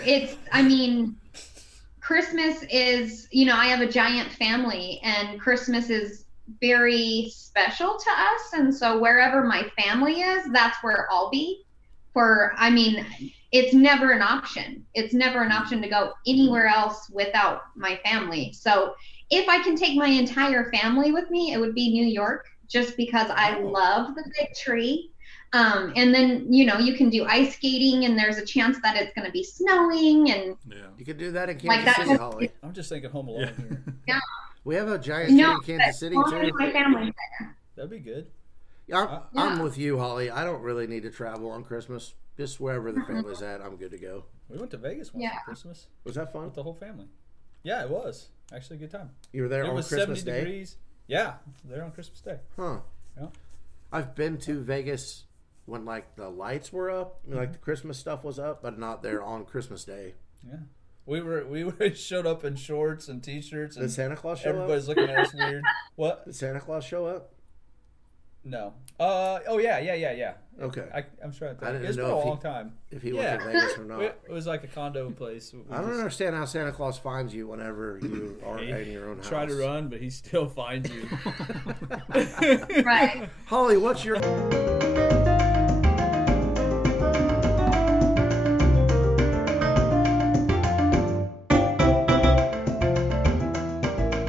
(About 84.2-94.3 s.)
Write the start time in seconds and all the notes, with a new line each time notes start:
Already playing: A#1
84.22 F3 A#3 F4 A#4 F5, high bongo, high timbale, maracas
84.37 G#3 G#4 A#4, high bongo, high conga, maracas
84.51 C#4 C#5, high bongo, high conga, high timbale, low timbale, claves, maracas
84.67 D#2 G3 G4 B4, high conga, maracas
84.81 D#3 C#4 D#4 C#5 D#5, high bongo, high conga, high timbale, claves, maracas
84.95 A1 G3 D#4 G4 B4 D#5, high bongo, high conga, high timbale, maracas
85.10 G#1, high bongo, low bongo, high conga, high timbale, low timbale, maracas
85.24 D#3 D#4 F4 D#5 F5, high bongo, high conga, maracas
85.39 high bongo, high conga, high timbale, claves, maracas
85.54 D#3 D#4 D#5, high conga, high timbale, maracas
85.68 high bongo, high conga, low timbale, maracas
85.83 D#2 G#3 G4 G#4 C5 G5, high conga, low conga, high timbale, claves, maracas
85.98 F4 F5, high bongo, high conga, low conga, high timbale, maracas
86.12 D#3 D#4 D#5, high conga, high timbale, maracas
86.27 A1 G#3 D4 G#4 C5 D5, high bongo, low bongo, high conga, high timbale, low timbale, claves, maracas
86.42 high conga, maracas
86.56 D#3 C4 D#4 C5 D#5, high bongo, high conga, high timbale, maracas
86.70 G3 G4 A4, high bongo, high conga, maracas
86.85 C4 C5, high bongo, high conga, high timbale, low timbale, claves, maracas
86.99 D2 F#3 D#4 F#4 A4 D#5, high conga, maracas
87.13 D3 D4 D5, high bongo, high timbale, claves, maracas
87.19 high conga
87.28 A1 F#3 F#4 A4, high bongo, high timbale, maracas
87.38 low conga
87.43 G1, high bongo, low bongo, high timbale, low timbale, maracas
87.57 D3 D4 F#4 D5 F#5, high bongo, low conga, maracas
87.67 low conga
87.72 E4 E5, high bongo, high conga, high timbale, claves, maracas
87.87 D3 D4 D5, high conga, high timbale, maracas
88.01 high bongo, high conga, low timbale, maracas
88.16 A#1 F3 D4 F4 G4 D5, high conga, low conga, high timbale, claves, maracas
88.31 high bongo, high conga, high timbale, maracas
88.45 D3 D4 D5, high conga, high timbale, maracas
88.59 C2 F3 F4 G4, high bongo, low bongo, high conga, high timbale, low timbale, claves, maracas
88.74 C4 C5, high conga, maracas
88.89 D#3 A#3 D#4 A#4 D#5, high bongo, high conga, high timbale, maracas
89.03 G3 G4 A#4, high bongo, high conga, maracas
89.18 D4 D5, high bongo, high conga, high timbale, low timbale, claves, maracas
89.32 F2 A3 A4 C5, high conga, maracas
89.46 D#3 D4 D#4 D5 D#5, high bongo, high conga, high timbale, claves, maracas
89.61 C2 A3 D#4 A4 C5 D#5, high bongo, high conga, high timbale, maracas
89.76 A#1, high bongo, low bongo, high conga, high timbale, low timbale, maracas
89.90 D3 D4 F4 D5 F5, high bongo, high conga, maracas
90.04 high bongo, high conga, high timbale, claves, maracas
90.19 D3 D4 D5, high conga, high timbale, maracas
90.34 high bongo, high conga, low timbale, maracas
90.48 F2 F3 F4 G4 A4 G5, high conga, low conga, high timbale, claves, maracas
90.63 F4 F5, high bongo, high conga, low conga, high timbale, maracas
90.78 D3 D4 D5, high conga, high timbale, maracas
90.92 G2 F3 D4 F4 A4 D5, high bongo, low bongo, high conga, high timbale, low timbale, claves, maracas
91.08 maracas
91.50 G1 D4 F4 G4 D5 F5 G5, high bongo, high conga, high timbale, claves, maracas
91.79 C2 C4 E4 G4 C5 E5 G5, high bongo, high conga, high timbale, claves, maracas
92.08 C2 C4 E4 G4 C5 E5 G5, high bongo, high conga, high timbale, claves, maracas
92.22 C2 C4 E4 G4 C5 E5 G5, high bongo, high conga, high timbale, claves, maracas
92.38 high bongo, high conga, high timbale, claves, maracas
92.52 A3 A4 C5, high conga, high timbale, maracas
92.67 E5, high bongo, high conga, low timbale, maracas
92.81 C2 F3 F4 C5 F5, high conga, low conga, high timbale, claves, maracas
92.96 high bongo, high conga, high timbale, maracas
93.10 A3 A4 C5 D5, high conga, high timbale, maracas
93.25 E2, high bongo, low bongo, high conga, high timbale, low timbale, claves, maracas
93.40 E3 E4 E5, high conga, maracas
93.54 E3 E4 E5, high bongo, high conga, high timbale, maracas
93.69 high bongo, high conga, maracas
93.83 G3 G4 A#4 D5, high bongo, high conga, high timbale, low timbale, claves, maracas
93.98 A1 E3 E4 A#4 E5, high conga, maracas
94.12 high bongo, high conga, high timbale, claves, maracas